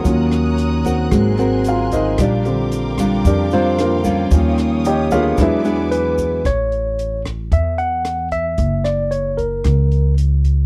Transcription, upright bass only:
0.05 1.08 D#2 medium
1.12 2.14 G#1 medium
2.19 3.21 A#1 medium
3.25 4.27 F2 medium
4.31 5.34 D#2 medium
5.38 6.41 E2 medium
6.45 7.47 A1 medium
7.52 8.54 E2 medium
8.58 9.61 F#1 medium
9.65 10.65 C#2 medium

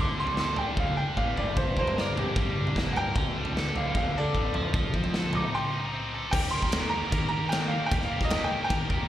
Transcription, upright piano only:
0.00 0.17 D6 medium
0.20 0.38 C6 medium
0.40 0.58 C6 medium
0.59 0.77 G5 medium
0.80 0.98 F5 medium
0.97 1.16 G5 medium
1.17 1.36 F5 medium
1.38 1.56 D5 medium
1.57 1.76 C5 medium
1.79 1.97 C5 medium
1.99 2.17 D5 medium
2.19 2.56 G4 medium
2.93 2.95 F#5 medium
2.97 3.73 G5 loud
3.77 3.95 F5 medium
3.97 4.15 F5 medium
4.17 4.91 A4 medium
4.17 4.93 D5 loud
5.35 5.53 D6 medium
5.54 6.29 G5 medium
5.54 6.31 C6 medium
6.31 6.52 G5 medium
6.51 6.88 C6 medium
6.89 7.27 A#5 medium
7.28 7.50 A#5 medium
7.49 7.71 G5 medium
7.68 7.90 F5 medium
7.86 8.07 G5 medium
8.05 8.28 F5 medium
8.24 8.45 D#5 medium
8.44 8.63 G5 medium
8.64 9.08 G5 medium

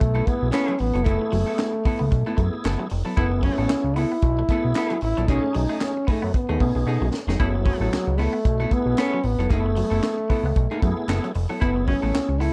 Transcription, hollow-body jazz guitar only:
0.00 muted hollow-body jazz guitar stroke soft
0.15 0.25 B3 medium
0.15 0.25 E4 medium
0.15 0.26 A4 medium
0.26 muted hollow-body jazz guitar stroke soft
0.41 muted hollow-body jazz guitar stroke soft
0.51 0.72 B3 medium
0.51 0.73 E4 medium
0.51 0.73 A4 medium
0.78 muted hollow-body jazz guitar stroke soft
0.94 1.03 B3 medium
0.94 1.04 E4 medium
0.94 1.05 A4 medium
1.04 1.25 B3 medium
1.04 1.20 E4 loud
1.04 1.19 A4 medium
1.21 muted hollow-body jazz guitar stroke soft
1.32 muted hollow-body jazz guitar stroke soft
1.46 1.57 B3 medium
1.46 1.58 E4 medium
1.46 1.58 A4 medium
1.59 muted hollow-body jazz guitar stroke soft
1.73 muted hollow-body jazz guitar stroke soft
1.85 2.05 B3 medium
1.85 2.00 E4 medium
1.85 1.99 A4 medium
2.00 muted hollow-body jazz guitar stroke soft
2.12 muted hollow-body jazz guitar stroke soft
2.26 2.38 B3 medium
2.26 2.38 E4 medium
2.26 2.39 A4 medium
2.39 muted hollow-body jazz guitar stroke soft
2.54 muted hollow-body jazz guitar stroke soft
2.64 2.84 B3 medium
2.64 2.85 E4 medium
2.64 2.85 A4 medium
2.91 muted hollow-body jazz guitar stroke soft
3.05 3.15 B3 medium
3.05 3.16 E4 medium
3.05 3.17 A4 medium
3.16 3.37 B3 medium
3.16 3.32 E4 medium
3.16 3.30 A4 loud
3.32 muted hollow-body jazz guitar stroke soft
3.43 muted hollow-body jazz guitar stroke soft
3.58 3.70 B3 medium
3.58 3.70 E4 medium
3.58 3.71 A4 medium
3.71 muted hollow-body jazz guitar stroke soft
3.86 muted hollow-body jazz guitar stroke soft
3.97 4.16 B3 medium
3.97 4.13 E4 medium
3.97 4.11 A4 medium
4.13 muted hollow-body jazz guitar stroke soft
4.23 muted hollow-body jazz guitar stroke soft
4.39 muted hollow-body jazz guitar stroke soft
4.50 4.69 B3 medium
4.50 4.65 E4 medium
4.50 4.64 A4 medium
4.65 muted hollow-body jazz guitar stroke soft
4.76 4.96 B3 medium
4.76 4.96 E4 medium
4.76 4.97 A4 medium
5.03 muted hollow-body jazz guitar stroke soft
5.17 5.28 B3 medium
5.17 5.29 E4 medium
5.17 5.30 A4 medium
5.29 5.48 A3 loud
5.29 5.44 D#4 loud
5.29 5.43 G#4 medium
5.44 muted hollow-body jazz guitar stroke soft
5.55 muted hollow-body jazz guitar stroke soft
5.70 5.80 A3 medium
5.70 5.81 D#4 medium
5.70 5.82 G#4 medium
5.82 muted hollow-body jazz guitar stroke soft
5.97 muted hollow-body jazz guitar stroke soft
6.08 6.28 A3 medium
6.08 6.23 D#4 medium
6.08 6.22 G#4 medium
6.23 muted hollow-body jazz guitar stroke soft
6.35 muted hollow-body jazz guitar stroke soft
6.49 6.60 A3 medium
6.49 6.61 D#4 medium
6.49 6.61 G#4 medium
6.62 muted hollow-body jazz guitar stroke soft
6.75 muted hollow-body jazz guitar stroke soft
6.87 7.06 A3 medium
6.87 7.07 D#4 medium
6.87 7.07 G#4 medium
7.13 muted hollow-body jazz guitar stroke soft
7.28 7.39 A3 medium
7.28 7.40 D#4 medium
7.28 7.41 G#4 medium
7.40 7.59 B3 medium
7.40 7.54 E4 medium
7.40 7.53 A4 medium
7.54 muted hollow-body jazz guitar stroke soft
7.66 muted hollow-body jazz guitar stroke medium
7.81 7.91 B3 medium
7.81 7.91 E4 medium
7.81 7.92 A4 medium
7.92 muted hollow-body jazz guitar stroke soft
8.07 muted hollow-body jazz guitar stroke medium
8.18 8.38 B3 medium
8.18 8.34 E4 medium
8.18 8.33 A4 medium
8.34 muted hollow-body jazz guitar stroke soft
8.46 muted hollow-body jazz guitar stroke soft
8.60 8.71 B3 medium
8.60 8.72 E4 medium
8.60 8.72 A4 medium
8.72 muted hollow-body jazz guitar stroke soft
8.87 muted hollow-body jazz guitar stroke soft
8.98 9.17 B3 medium
8.98 9.18 E4 medium
8.98 9.18 A4 medium
9.24 muted hollow-body jazz guitar stroke soft
9.39 9.48 B3 medium
9.39 9.50 E4 medium
9.39 9.50 A4 medium
9.50 9.71 B3 medium
9.50 9.64 E4 medium
9.50 9.63 A4 medium
9.65 muted hollow-body jazz guitar stroke soft
9.75 muted hollow-body jazz guitar stroke soft
9.90 10.01 B3 medium
9.90 10.02 E4 medium
9.90 10.03 A4 medium
10.03 muted hollow-body jazz guitar stroke soft
10.18 muted hollow-body jazz guitar stroke soft
10.30 10.49 B3 medium
10.30 10.45 E4 medium
10.30 10.44 A4 medium
10.45 muted hollow-body jazz guitar stroke soft
10.56 muted hollow-body jazz guitar stroke soft
10.71 10.81 B3 medium
10.71 10.81 E4 medium
10.71 10.82 A4 medium
10.82 muted hollow-body jazz guitar stroke soft
10.97 muted hollow-body jazz guitar stroke soft
11.08 11.28 B3 medium
11.08 11.29 E4 loud
11.08 11.29 A4 loud
11.35 muted hollow-body jazz guitar stroke soft
11.49 11.59 B3 medium
11.49 11.60 E4 medium
11.49 11.61 A4 medium
11.60 11.81 B3 medium
11.60 11.75 E4 loud
11.60 11.74 A4 loud
11.75 muted hollow-body jazz guitar stroke soft
11.86 muted hollow-body jazz guitar stroke soft
12.02 12.13 B3 medium
12.02 12.14 E4 medium
12.02 12.14 A4 medium
12.14 muted hollow-body jazz guitar stroke medium
12.29 muted hollow-body jazz guitar stroke soft
12.40 12.53 B3 medium
12.40 12.53 E4 medium
12.40 12.53 A4 medium

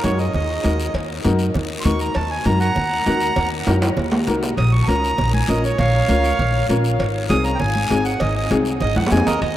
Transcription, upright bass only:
0.04 0.28 F#2 loud
0.34 0.59 D#2 medium
0.65 0.89 D#2 medium
0.94 1.19 D#2 loud
1.25 1.49 F#2 loud
1.55 1.79 D#2 medium
1.85 2.09 D#2 medium
2.16 2.40 D#2 loud
2.46 2.70 F#2 loud
2.76 3.01 D#2 medium
3.07 3.31 D#2 medium
3.37 3.61 D#2 loud
3.67 3.91 F#2 loud
3.97 4.22 D#2 medium
4.27 4.51 C2 medium
4.57 4.82 A#1 loud
4.88 5.12 C#2 loud
5.19 5.43 A#1 medium
5.49 5.73 A#1 medium
5.79 6.03 A#1 loud
6.09 6.33 C#2 loud
6.39 6.63 A#1 medium
6.69 6.93 A#1 medium
6.99 7.24 G#1 loud
7.30 7.54 C2 loud
7.61 7.85 G#1 medium
7.91 8.15 G#1 loud
8.21 8.45 G#1 loud
8.51 8.75 C2 loud
8.82 8.94 G#1 medium
8.97 9.10 F#2 medium
9.12 9.25 F2 medium
9.27 9.40 D#2 medium
9.42 9.56 D#2 loud

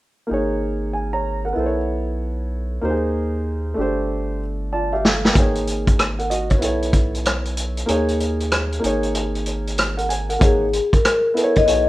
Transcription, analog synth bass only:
0.31 1.53 G#1 medium
1.57 2.79 B1 medium
2.83 3.74 D#2 medium
3.78 5.32 G1 medium
5.36 6.58 G#1 medium
6.62 7.84 B1 medium
7.89 8.79 D#2 medium
8.84 10.37 G#1 medium
10.41 10.80 G#1 loud
11.57 11.65 A#1 medium
11.68 11.88 B1 loud

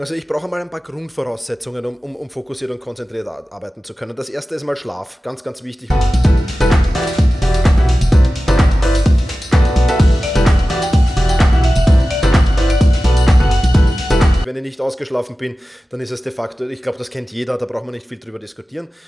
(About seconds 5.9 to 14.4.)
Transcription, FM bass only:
5.90 6.09 F#1 medium
6.14 6.23 B1 loud
6.25 6.35 G1 loud
6.61 6.92 E1 loud
7.42 7.74 E1 medium
7.78 7.97 B1 medium
8.01 8.10 E1 loud
8.12 8.22 C2 loud
8.48 9.03 G1 loud
9.76 9.87 B1 medium
10.00 10.10 G1 loud
10.36 10.67 E1 loud
11.17 11.49 E1 medium
11.53 11.72 B1 medium
11.76 11.85 E1 loud
11.87 11.97 C2 loud
12.23 12.78 G1 loud
13.04 13.37 B1 medium
13.40 13.59 F#1 loud
13.64 13.73 B1 loud
13.75 13.85 G1 loud
14.10 14.42 E1 loud

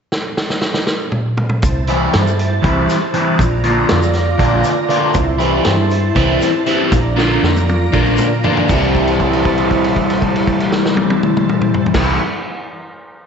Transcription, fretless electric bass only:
1.63 2.07 C2 medium
2.14 2.58 G2 medium
2.63 2.86 C2 medium
3.39 3.83 A#1 medium
3.91 4.34 F2 medium
4.39 4.62 A#1 medium
5.14 5.59 C2 medium
5.66 6.10 G2 medium
6.16 6.39 C2 loud
6.92 7.37 A#1 medium
7.42 7.87 F2 medium
7.94 8.16 A#1 medium
8.70 11.85 C2 medium
11.95 12.16 C2 medium

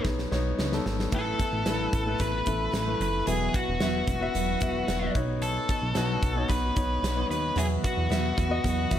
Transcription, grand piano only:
0.00 0.31 B3 medium
0.00 0.32 D#4 medium
0.00 0.32 C#5 medium
0.00 1.14 D#5 medium
0.31 0.65 B3 medium
0.31 0.65 D#4 medium
0.31 0.65 C#5 medium
0.72 1.05 B3 medium
0.72 1.06 D#4 medium
0.72 1.06 A4 medium
1.12 1.90 A2 soft
1.12 1.90 E3 soft
1.12 1.57 A3 medium
1.12 1.57 E4 medium
1.12 1.58 B4 medium
1.67 2.00 A3 medium
1.67 2.00 E4 medium
1.67 2.01 B4 medium
2.06 2.40 A3 medium
2.06 2.40 E4 medium
2.06 2.41 B4 medium
2.46 2.80 A3 medium
2.46 2.80 E4 medium
2.46 2.81 A4 medium
2.86 3.20 A3 medium
2.86 3.21 E4 medium
2.86 3.21 B4 medium
3.27 4.04 B2 medium
3.27 3.72 B3 medium
3.27 3.72 F#4 medium
3.27 3.72 E5 medium
3.80 4.14 B3 medium
3.80 4.14 F#4 medium
3.80 4.15 E5 medium
4.21 4.54 B3 medium
4.21 4.55 F#4 medium
4.21 4.55 E5 loud
4.60 4.94 B3 medium
4.60 4.95 F#4 medium
4.60 4.96 E5 medium
5.01 5.13 B3 medium
5.01 5.16 F#4 medium
5.01 5.16 E5 medium
5.14 5.82 B3 medium
5.14 5.82 D#4 medium
5.14 5.83 C#5 medium
5.95 6.29 B3 medium
5.95 6.30 D#4 medium
5.95 6.30 F#4 medium
6.36 6.69 B3 medium
6.36 6.70 D#4 medium
6.36 6.70 C#5 medium
6.75 7.09 B3 medium
6.75 7.10 D#4 medium
6.75 7.10 C#5 medium
7.16 7.49 B3 medium
7.16 7.50 D#4 medium
7.16 7.50 C#5 medium
7.56 8.33 B2 medium
7.56 8.01 B3 medium
7.56 8.01 F#4 medium
7.56 8.02 E5 medium
8.09 8.43 B3 medium
8.09 8.44 F#4 medium
8.09 8.44 E5 medium
8.49 8.83 B3 medium
8.49 8.84 F#4 medium
8.49 8.84 D#5 loud
8.90 8.98 B3 medium
8.90 8.98 F#4 medium
8.90 8.98 E5 medium

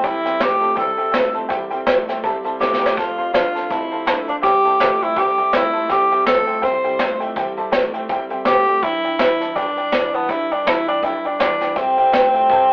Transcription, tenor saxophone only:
0.05 0.44 E4 loud
0.42 0.78 G4 loud
0.78 1.31 A4 medium
2.60 2.99 G4 medium
2.97 3.33 F4 medium
3.33 3.72 F4 medium
3.71 4.28 E4 medium
4.29 4.35 D4 medium
4.43 5.04 G4 loud
5.03 5.20 E4 medium
5.18 5.54 G4 medium
5.55 5.93 E4 loud
5.91 6.25 G4 loud
6.26 6.65 A4 loud
6.64 7.21 C5 medium
8.47 8.84 G4 loud
8.83 9.20 E4 loud
9.21 9.57 E4 loud
9.56 10.16 D4 medium
10.14 10.32 B3 medium
10.31 10.54 E4 loud
10.52 10.70 D4 medium
10.68 10.87 E4 loud
10.88 11.06 D4 loud
11.04 11.28 E4 medium
11.26 11.40 D4 medium
11.42 11.79 D4 medium
11.77 12.72 C4 loud

